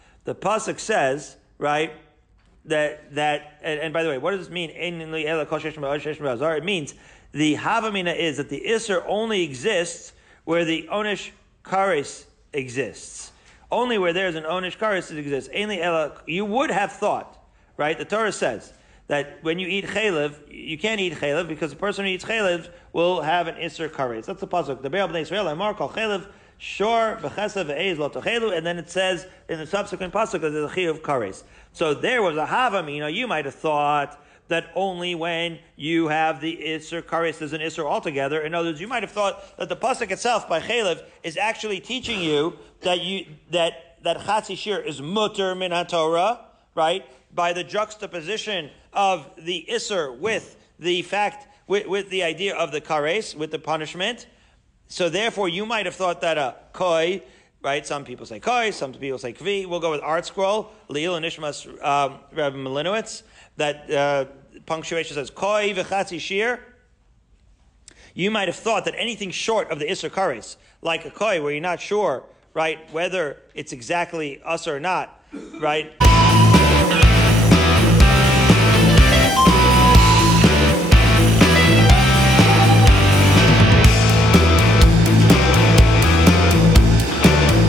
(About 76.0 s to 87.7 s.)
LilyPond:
<<
  \new Staff \with { instrumentName = "Lead electric guitar" } { \time 4/4 \key a \minor \tempo 4 = 123 b''2 r2 | r4. a'16 d''8 e''16 g''16 c'''16 b''4~ | b''2 r4 d''16 e''8 g''16 | g''2 r2 |
r1 | r1 | }
  \new Staff \with { instrumentName = "Distorted electric guitar" } { \clef bass \time 4/4 \key a \minor <a, e a>8 <a, e>8 <d a d'>8 r8 <a, e a>8 <a, e>8 <e b e'>8 <a, e>8 | <c g c'>4 <a, e a>8 <a, e>8 <c g c'>8 r8 <b, fis b>4 | <a, e a>8 <a, e>8 <d a d'>8 r8 <a, e a>8 <a, e>8 <e b e'>8 <a, e>8 | <c g c'>4 <a, e a>8 <a, e>8 <g, d g>4 <a, e a>4 |
<a, e a>4 <e b e'>8 <a, e a>8 <a, e>8 <a, e>8 <c g c'>8 <a, e a>8~ | <a, e a>8 <e b e'>8 <f c' f'>8 <a, e>8 <a, e>8 r8 <d a d'>8 <a, e>8 | }
  \new Staff \with { instrumentName = "Distorted electric guitar" } { \clef bass \time 4/4 \key a \minor <a, e a>8 <a, e>8 <d a d'>8 r8 <a, e a>8 <a, e>8 <e b e'>8 <a, e>8 | <c g c'>4 <a, e a>8 <a, e>8 <c g c'>8 r8 <b, fis b>4 | <a, e a>8 <a, e>8 <d a d'>8 r8 <a, e a>8 <a, e>8 <e b e'>8 <a, e>8 | <c g c'>4 <a, e a>8 <a, e>8 <g, d g>4 <a, e a>4 |
r1 | r1 | }
  \new Staff \with { instrumentName = "Picked electric bass" } { \clef bass \time 4/4 \key a \minor a,,8 a,,8 d,8 r8 a,,8 a,,8 e,8 a,,8 | c,4 a,,8 a,,8 c,8 r8 b,,4 | a,,8 a,,8 d,8 r8 a,,8 a,,8 e,8 a,,8 | c,4 a,,8 a,,8 g,,4 a,,4 |
a,,4 e,8 a,,8 a,,8 a,,8 c,8 a,,8~ | a,,8 e,8 f,8 a,,8 a,,8 r8 d,8 a,,8 | }
  \new DrumStaff \with { instrumentName = "Drums" } \drummode { \time 4/4 <cymc bd>8 hho8 <hho sn>8 hho8 <hho bd>16 sn16 hho8 <hho sn>8 hho8 | <hho bd>8 hho8 <hho sn>8 hho8 <hho bd>16 sn16 hho8 <hho sn>8 hho8 | <cymc bd>8 hho8 <hho sn>8 hho8 <hho bd>16 sn16 hho8 <hho sn>8 hho8 | <hho bd>8 hho8 <hho sn>8 hho8 <hho bd>8 hho8 sn16 tommh16 toml16 tomfh16 |
<cymc bd>8 cymr8 <cymr sn>8 cymr8 <bd cymr>8 cymr16 sn16 <cymr sn>8 cymr8 | <bd cymr>8 cymr8 <cymr sn>8 cymr8 <bd cymr>8 cymr8 <cymr sn>8 cymr8 | }
>>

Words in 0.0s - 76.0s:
The pasuk says, right, that that and, and by the way, what does this mean? It means the havamina is that the isser only exists where the onish kares exists. Only where there's an onish kares it exists. You would have thought, right? The Torah says that when you eat chalev, you can't eat chalev because the person who eats chalev will have an isser kares. That's the pasuk. The Be'al Bnei Israel, Amar kol chalev, shor v'chesa v'eiz lo tochelu, and then it says in the subsequent pasuk that there's a chi of kares. So there was a havamina. You might have thought that only when you have the isser kares, there's an isser altogether. In other words, you might have thought that the pasuk itself by chalev is actually teaching you that you that that chatzi shir is mutter min Torah right? By the juxtaposition of the Isser with the fact, with, with the idea of the kares, with the punishment. So therefore, you might have thought that a koi, right? Some people say koi, some people say kvi. We'll go with ArtScroll, Leil and Ishmas, um, Rabbi Malinowitz, that uh, punctuation says koi v'chatzi shir. You might have thought that anything short of the Isser kares, like a koi, where you're not sure, right, whether it's exactly us or not, right?